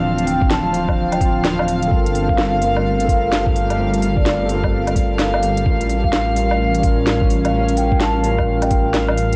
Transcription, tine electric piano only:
X:1
M:4/4
L:1/8
Q:"Swing 16ths" 1/4=128
K:Gdor
V:1 name="Tine electric piano"
[E,CF] z2 [F,CF]2 [F,CF]3 | [CFAB]3 [A,CFB] z [CFAB]3 | [A,CFB] z2 [CFAB]4- [CFAB] | [G,^CFB]3 [G,CFB] z [G,CFB]3 |
[G,^CFB] z2 [G,CFB]2 [G,CFB]3 |]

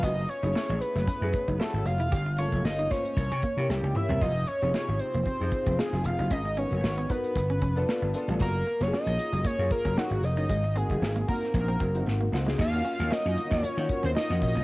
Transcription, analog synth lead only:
X:1
M:4/4
L:1/16
Q:"Swing 16ths" 1/4=115
K:Gblyd
V:1 name="Analog synth lead"
e2 d4 _c6 =A2 f2- | f2 d2 e2 d6 =G2 =e2 | e2 d4 c6 A2 f2 | e2 d4 _c8 z2 |
B3 d e4 d2 B2 G2 e2- | e2 A4 B2 B4 z4 | f4 e3 d4 c e2 e2 |]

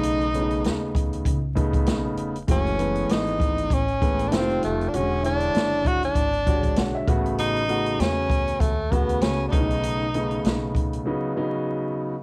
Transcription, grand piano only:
X:1
M:4/4
L:1/16
Q:"Swing 16ths" 1/4=98
K:Bmix
V:1 name="Grand piano"
z16 | z16 | z12 f e3 | z16 |
z16 |]
V:2 name="Grand piano"
[C,A,B,D]2 [C,A,B,CD]6 z2 [C,A,B,D]4 z2 | [E,G,A,F]2 [E,G,A,B,]6 z2 [E,G,A,B,]2 [_E,=G,A,=E=F]4 | [=D,G,CF]2 [D,G,Ec]6 z2 [D,=G,^G,Fc]4 [C,A,B,F]2- | [C,A,B,F]2 [C,A,B,F]6 z2 [C,A,B,F]4 [C,A,B,CD]2- |
[C,A,B,CD]2 [C,A,B,D]6 [C,F,B,D]2 [C,F,B,D]4 z2 |]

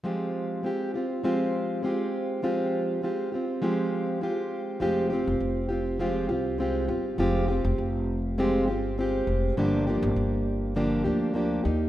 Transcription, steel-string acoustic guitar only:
X:1
M:4/4
L:1/8
Q:"Swing 16ths" 1/4=101
K:Fdor
V:1 name="Steel-string acoustic guitar"
[F,A,CFG]2 [A,CFG] [CFG] [F,A,CFG]2 [A,CFG]2 | [F,A,CFG]2 [A,CFG] [CFG] [F,A,CFG]2 [A,CFG]2 | [F,A,CFG] [CFG]2 [CFG] [F,A,CFG] [CFG] [A,CFG] [CFG] | [F,A,CFG] [CFG]3 [F,A,CFG] [CFG] [A,CFG]2 |
[G,,D,F,B,DG] [F,B,DG]3 [G,,D,F,B,DG] [F,B,DG] [F,B,DG] [B,EG] |]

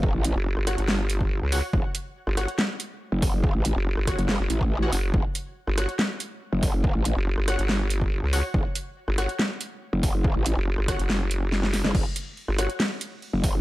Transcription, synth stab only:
X:1
M:4/4
L:1/16
Q:1/4=141
K:F#phr
V:1 name="Synth stab"
z6 [Fcf] z6 z [Fcf] z | z6 [Fcf] z8 z | z6 [Fcf] z6 [Fcf] z2 | z6 [Fcf] z8 z |
z6 [Fcf] z6 z [Fcf] z | z6 [Fcf] z8 z | z6 [Fcf] z8 z | z6 [Fcf] z8 z |]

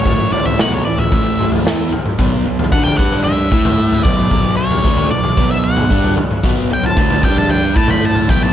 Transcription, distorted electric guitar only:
X:1
M:4/4
L:1/8
Q:1/4=113
K:Bm
V:1 name="Distorted electric guitar" clef=bass
[A,,E,A,]2 [B,,F,B,] [A,,E,] [A,,E,A,]2 [E,B,E] z | [B,,F,B,] [B,,F,] [D,A,D] [G,DG]2 [A,EA]2 [B,,F,B,]- | [B,,F,B,]2 [D,A,D] [B,,F,] [B,,F,B,]2 [G,DG] z | [B,,F,B,] [B,,F,] [D,A,D] [G,DG]2 [A,EA]2 [B,,F,B,] |]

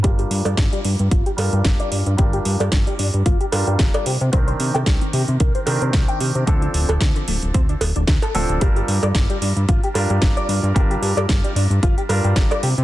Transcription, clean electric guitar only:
X:1
M:4/4
L:1/16
Q:"Swing 16ths" 1/4=112
K:Gm
V:1 name="Clean electric guitar"
G G z d z G, D z F G z G z d D z | G G z d z G, D z F G z G z d G z | c c z g z C G z B c z c z g G z | D D z A z D, A, z C D z D z A A, z |
G G z d z G, D z F G z G z d D z | G G z d z G, D z F G z G z d G z |]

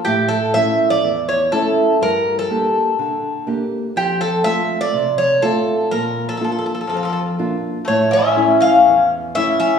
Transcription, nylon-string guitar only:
X:1
M:4/4
L:1/8
Q:1/4=123
K:none
V:1 name="Nylon-string guitar"
A,,2 [A,^CE]2 E,,2 [A,CE]2 | G,,2 [_B,DG]2 D,2 [B,DG]2 | F,,2 [A,CF]2 C,2 [A,CF]2 | _B,,2 [_B,DF]2 F,,2 [B,DF]2 |
A,,2 [A,^CE]2 E,,2 [A,CE]2 |]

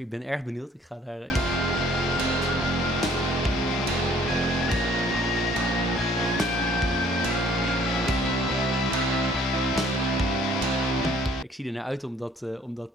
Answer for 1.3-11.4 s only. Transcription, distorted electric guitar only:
X:1
M:4/4
L:1/16
Q:1/4=71
K:Fm
V:1 name="Distorted electric guitar" clef=bass
[F,,C,F,A,C]2 [C,F,A,C] [F,A,C] [F,,C,F,A,C]2 [C,F,A,C] [F,A,C] [C,F,A,C] [F,A,C]2 [F,A,C] [F,,C,F,A,C]2 [C,F,A,C] [F,A,C] | [B,,F,B,D]2 [B,,F,B,D] [F,B,D] [B,,F,B,D]2 [B,,F,B,D] [F,B,D] [B,,F,B,D] [F,B,D]2 [F,B,D] [B,,F,B,D]2 [B,,F,B,D] [F,B,D] | [C,G,C=E]2 [C,G,CE] [G,CE] [C,G,CE]2 [C,G,CE] [G,CE] [C,G,CE] [G,CE]2 [G,CE] [C,G,CE]2 [C,G,CE] [G,CE] |]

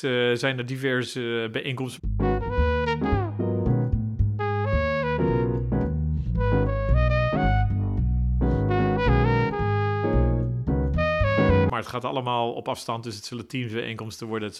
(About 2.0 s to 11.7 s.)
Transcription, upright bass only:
X:1
M:4/4
L:1/8
Q:"Swing" 1/4=222
K:G#dor
V:1 name="Upright bass" clef=bass
G,,,3 =G,,, D,,4 | G,,4 B,,2 =A,,2 | G,,4 D,,4 | B,,,4 D,,2- (3D,, B,,, A,,, |
G,,,4 B,,,3 z | G,,,2 =G,,,2 B,,,4 | G,,,4 B,,,3 z | G,,,4 B,,,4 |
[K:C#m] C,,2 E,,2 G,,2 F,,2 |]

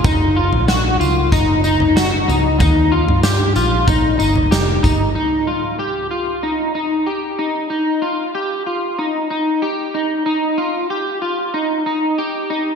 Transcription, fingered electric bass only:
X:1
M:4/4
L:1/16
Q:1/4=94
K:Ebdor
V:1 name="Fingered electric bass" clef=bass
G,,,3 B,,,3 D,,2 G,,,6 D,,2 | E,,3 =G,,3 B,,,4 =G,,,2 F,,,2 G,,,2 | [K:Ebmix] z16 | z16 |
z16 |]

